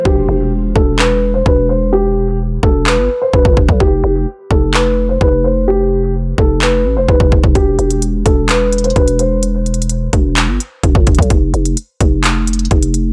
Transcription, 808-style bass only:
\new Staff \with { instrumentName = "808-style bass" } { \clef bass \time 4/4 \key e \phrygian \tempo 4 = 128 e,,8 e,,4 e,,4. e,,4~ | e,,4. e,,8. g,,16 r8 e,,16 g,,16 e,,16 b,,16 | f,,8 f,,8 r8 f,,4. f,,4~ | f,,4. f,,4 a,,16 f,,16 f,,16 f,,16 f,,16 f,,16 |
e,,8 e,,4 e,,4. e,,4~ | e,,4. e,,8. g,,16 r8 e,,16 g,,16 e,,16 b,,16 | f,,8 f,,8 r8 f,,4. f,,4 | }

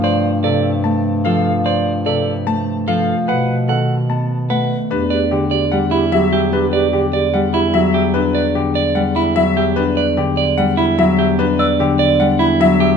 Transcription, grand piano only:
\new Staff \with { instrumentName = "Grand piano" } { \time 4/4 \key f \lydian \tempo 4 = 148 c''8 r8 a'8 r8 a''8 r8 f''8 r8 | c''8 r8 a'8 r8 a''8 r8 f''8 r8 | b'8 r8 a'8 r8 a''8 r8 fis''8 r8 | \key e \minor b'8 r8 g'8 r8 fis''8 r8 e''8 r8 |
b'8 r8 g'8 r8 fis''8 r8 e''8 r8 | b'8 r8 g'8 r8 fis''8 r8 e''8 r8 | b'8 r8 g'8 r8 fis''8 r8 e''8 r8 | b'8 r8 g'8 r8 fis''8 r8 e''8 r8 | }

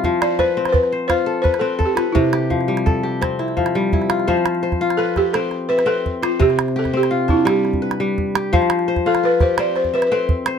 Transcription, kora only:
\new Staff \with { instrumentName = "Kora" } { \time 12/8 \key f \lydian \tempo 4. = 113 << { <e' f'>8 c''8 b'4. c''4 a'8 b'4 a'8 b'8~ | b'8 g'8 f4 a'8 g'4 e'8 f4 e'8 f'8 | c''4 c''4 b'8 g'4. e''4. c''8~ | c''8 r8 g'4 f'8 d'4. b'4. g'8 |
c''4 c''4 b'8 g'4. e''4. c''8 | } \\ { f4 r8 c'4 r8 f'4 r8 c'4 r8 | c4 r8 g4 r8 c'4 r8 g4 r8 | f4 r8 f'4 r8 c'4 r8 c'4 r8 | c4 r8 c'4 r8 g4 r8 g4 r8 |
f4 r8 f'4 r8 c'4 r8 c'4 r8 | } >> }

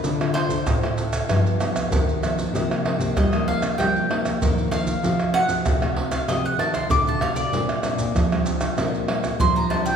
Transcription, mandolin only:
\new Staff \with { instrumentName = "Mandolin" } { \time 4/4 \key c \dorian \tempo 4 = 96 b'8 c''8 r2. | r4 ees''8 f''8 g''4. f''8~ | f''8 ges''8 r8. f''16 ees''16 ges''16 a''16 c'''16 d'''16 a''16 f''16 d''16~ | d''4~ d''16 r4. r16 c'''16 bes''16 a''16 g''16 | }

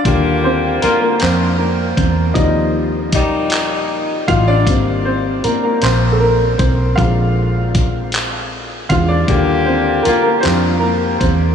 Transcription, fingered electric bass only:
\new Staff \with { instrumentName = "Fingered electric bass" } { \clef bass \time 6/8 \key ees \major \tempo 4. = 52 ees,4 r8 f,4 fes,8 | ees,2~ ees,8 a,,8 | aes,,4 r8 bes,,4 ces,8 | bes,,2~ bes,,8 fes,8 |
ees,4 r8 f,4 fes,8 | }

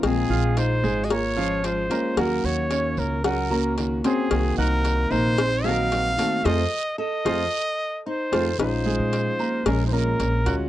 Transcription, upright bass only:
\new Staff \with { instrumentName = "Upright bass" } { \clef bass \time 4/4 \key bes \minor \tempo 4 = 112 bes,,8 bes,,4 aes,,2 r8 | ees,8 ees,4 des,2 r8 | c,8 c,4 bes,,2 r8 | f,8 r4 f,8 r4. f,8 |
bes,,8. bes,8 r8. bes,,4 bes,,8 d,8 | }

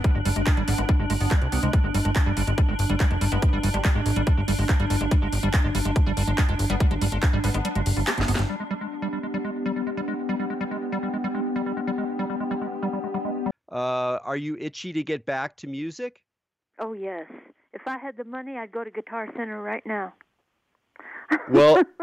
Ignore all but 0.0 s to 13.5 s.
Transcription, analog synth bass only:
\new Staff \with { instrumentName = "Analog synth bass" } { \clef bass \time 4/4 \key g \major \tempo 4 = 142 r16 g,,16 g,,16 g,,16 r16 aes,,16 aes,,16 aes,,16 r16 g,,16 g,,16 g,,16 r16 c,16 c,16 c,16 | r16 g,,16 g,,16 g,,16 r16 g,,16 g,,16 g,,16 r16 g,,16 g,,16 g,,16 r16 f,,16 g,,16 g,,16 | r16 g,,16 g,,16 g,,16 r16 aes,,16 aes,,16 aes,,16 r16 g,,16 g,,16 g,,16 r16 g,,16 g,,16 g,,16 | r16 g,,16 g,,16 g,,16 r16 g,,16 g,,16 g,,16 r16 g,,16 g,,16 g,,16 r16 f,,16 g,,16 g,,16 |
r16 g,,16 g,,16 g,,16 r16 aes,,16 aes,,16 aes,,16 r16 g,,16 g,,16 g,,16 r16 g,,16 g,,16 g,,16 | r1 | r1 | r1 | }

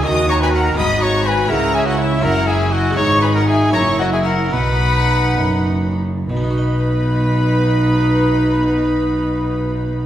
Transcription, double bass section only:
\new Staff \with { instrumentName = "Double bass section" } { \clef bass \time 6/8 \key b \major \tempo 4. = 73 dis,4. gis,,4. | cis,4. fis,,4. | gis,,4. fis,,4. | b,,4. fis,,4. |
b,,2.~ | b,,2. | }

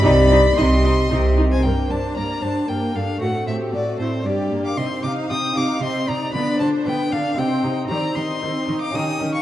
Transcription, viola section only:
\new Staff \with { instrumentName = "Viola section" } { \time 3/4 \key c \minor \tempo 4 = 115 ees'8 ees'8 ees'8 ees'8 ees'8 ees'8 | \key g \minor bes8 d'8 bes8 d'8 bes8 d'8 | a8 c'8 a8 c'8 g8 bes8 | c'8 ees'8 c'8 ees'8 c'8 ees'8 |
b8 d'8 b8 d'8 c'8 ees'8 | \key c \minor c'8 ees'8 c'8 ees'8 ees'8 des'8 | }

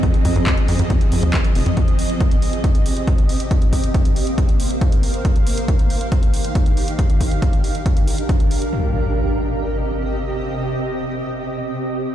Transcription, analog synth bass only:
\new Staff \with { instrumentName = "Analog synth bass" } { \clef bass \time 4/4 \key c \minor \tempo 4 = 138 r8 f,16 f,16 r8 f,16 f,16 r8 f,16 ees,16 r8 f,,16 f,16 | r1 | r1 | r1 |
r1 | r1 | r1 | }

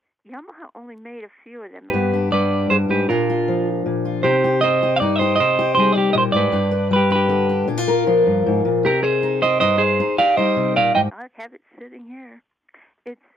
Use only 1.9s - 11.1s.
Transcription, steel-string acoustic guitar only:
\new Staff \with { instrumentName = "Steel-string acoustic guitar" } { \time 12/8 \key c \minor \tempo 4. = 104 << { <b g'>8 d'2~ d'8 d'8 f'4 r4 f'8 | ees'8 g'8 ees'8 g'8 ees'8 g'8 ees'8 g'8 ees'2 | d'8 b'4 d'8 d'8 d'8 d'16 f'16 bes'8 f'2 | ees'4 ees'8 g'8 ees'4 ees'8 g'8 ees'2 | } \\ { g,4 g4 g,8 aes,8 bes,4 f4 bes,4 | c2 g,4 c4 g8 c8 bes,8 aes,8 | g,4 g4 d4 bes,4 f8 g,8 aes,8 bes,8 | c2 g,4 r4 g8 c8 bes,8 aes,8 | } >> }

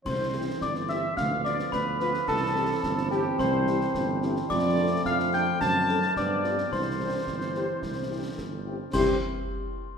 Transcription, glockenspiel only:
\new Staff \with { instrumentName = "Glockenspiel" } { \time 2/4 \key c \major \tempo 4 = 108 c'''4 d'''8 e'''8 | f'''8 d'''8 b''8 b''8 | a''4. g''8 | c'''4. r8 |
d'''4 f'''8 g'''8 | a'''4 d'''4 | c'''2~ | c'''4 r4 |
c'''8 r4. | }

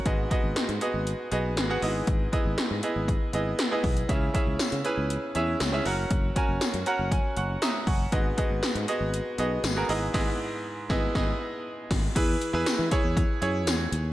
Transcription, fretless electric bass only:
\new Staff \with { instrumentName = "Fretless electric bass" } { \clef bass \time 4/4 \key e \lydian \tempo 4 = 119 gis,,8 r16 gis,,16 r16 gis,16 r16 gis,,8 r16 b,,8 gis,,8 gis,,8 | gis,,8 r16 gis,,16 r16 gis,16 r16 gis,,8 r16 gis,,8 r8 b,,8 | cis,8 r16 cis,16 r16 cis16 r16 cis,8 r16 e,8 cis,8 fis,,8 | fis,,8 r16 fis,,16 r16 fis,16 r16 fis,,8 r16 fis,,8 r8 fis,,8 |
gis,,8 r16 gis,,16 r16 gis,16 r16 gis,,8 r16 b,,8 gis,,8 gis,,8 | gis,,8 r4 gis,,8 gis,,8 r4 gis,,8 | e,8 r16 e,16 r16 e16 r16 e,8 r16 fis,8 e,8 dis,8 | }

